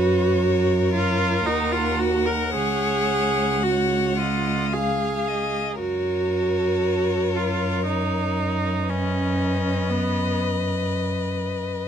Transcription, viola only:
Already playing: F#4
0.94 F4
1.46 D#4
1.72 F4
2.00 F#4
2.26 A#4
2.54 G#4
3.63 F#4
4.18 F4
4.73 G#4
5.80 F#4
7.36 F4
7.87 D#4
8.89 C#4
9.90 B3

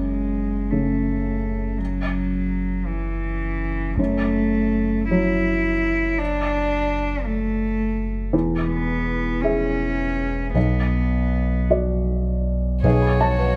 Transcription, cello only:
0.00 G#3
0.70 A3
1.79 F#3
2.86 E3
3.97 A3
5.10 E4
6.18 D4
7.25 A3
8.68 B3
9.41 C#4
10.55 B3
12.84 G#4
13.20 F#4

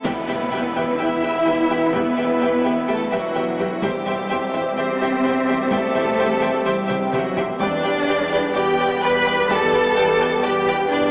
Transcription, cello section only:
0.04 B3
0.98 E4
1.93 B3
2.88 A3
3.11 F#3
3.82 G3
4.77 C4
5.72 A3
6.66 G3
7.14 F#3
7.60 D4
8.55 G4
9.02 B4
9.49 A4
10.43 G4
10.91 D4

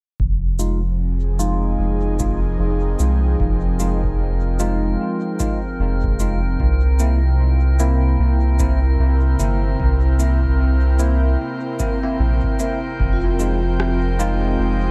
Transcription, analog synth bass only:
0.20 F1
1.79 F1
2.60 F1
3.00 C2
3.40 F1
5.80 F1
6.60 C2
8.20 C2
8.99 C2
9.40 G1
9.80 C2
12.20 A#1
13.00 F1
14.60 F1

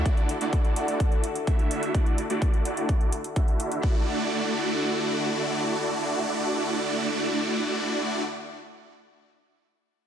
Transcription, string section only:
Already playing: D3 D4 E4 F#4 A4
3.83 D3 D4 E4 F#4 A4

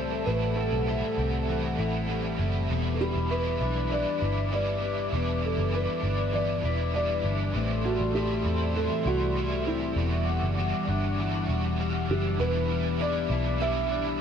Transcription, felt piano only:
Already playing: C5
0.26 B4
0.56 A4
2.94 A4
3.01 G4
3.31 B4
3.92 D5
4.53 D5
5.45 A4
5.75 B4
6.33 D5
6.94 D5
7.85 F#4
8.15 G4
8.77 A4
9.07 F#4
9.67 E4
12.11 G4
12.39 B4
13.01 D5
13.61 E5

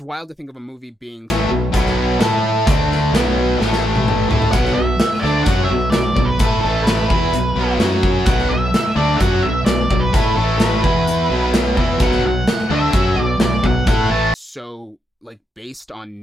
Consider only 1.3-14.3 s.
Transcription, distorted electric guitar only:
Already playing: A2 E3 A3
1.48 B2 F#3
1.72 B2 F#3 B3
2.19 A3 E4 A4
2.66 D3 A3 D4
3.13 B2 F#3 B3
3.60 A2 E3 A3
4.29 A3 E4 A4
4.51 B2 F#3 B3
4.75 B2 F#3
5.23 D3 A3 D4
5.46 F#3 C#4 F#4
5.69 B2 F#3
5.92 B2 F#3
6.15 B2 F#3
6.39 A3 E4 A4
6.63 A2 E3 A3
7.08 E3 B3 E4
7.31 B2 F#3
7.56 B2 F#3 B3
7.78 F#3 C#4 F#4
8.27 B2 F#3 B3
8.50 B2 F#3
8.96 D3 A3 D4
9.20 F#3 C#4 F#4
9.44 B2 F#3
9.66 B2 F#3
9.91 B2 F#3
10.13 A3 E4 A4
10.36 A2 E3 A3
10.83 E3 B3 E4
11.30 B2 F#3 B3
11.76 E3 B3 E4
12.00 B2 F#3 B3
12.24 B2 F#3
12.70 D3 A3 D4
12.93 F#3 C#4 F#4
13.17 B2 F#3
13.40 B2 F#3
13.63 B2 F#3
13.87 A3 E4 A4
14.11 A2 E3 A3

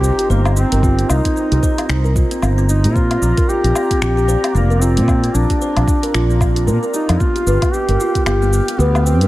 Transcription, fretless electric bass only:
0.30 G1
0.72 G1
1.10 C2
1.52 C2
1.89 C2
2.42 G1
2.84 A#2
3.22 A#1
3.64 A#1
4.02 A#1
4.55 F1
4.97 A#2
5.34 A#1
5.76 A#1
6.14 A#1
6.67 A#2
7.09 F2
7.46 G1
7.88 G1
8.26 G1
8.79 D2
9.21 G2

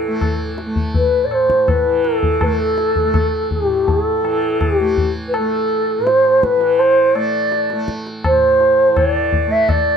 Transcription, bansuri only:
Already playing: A4
0.96 B4
1.25 D5
1.33 C5
1.69 B4
2.16 A4
2.43 A4
3.53 G4
3.90 A4
4.62 G4
5.28 B4
5.35 A4
6.07 C5
6.43 B4
6.79 C5
7.15 D5
8.26 C5
8.98 D5
9.51 E5
9.69 D5

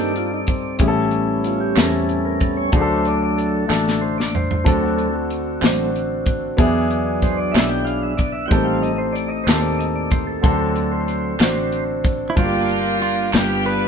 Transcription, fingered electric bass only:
Already playing: G2
0.80 A1
1.77 E2
2.73 D2
3.70 A1
4.66 D2
5.62 A1
6.58 E2
7.55 B1
8.51 A1
9.47 D#2
10.44 D2
11.40 A1
12.37 G1
13.34 G1

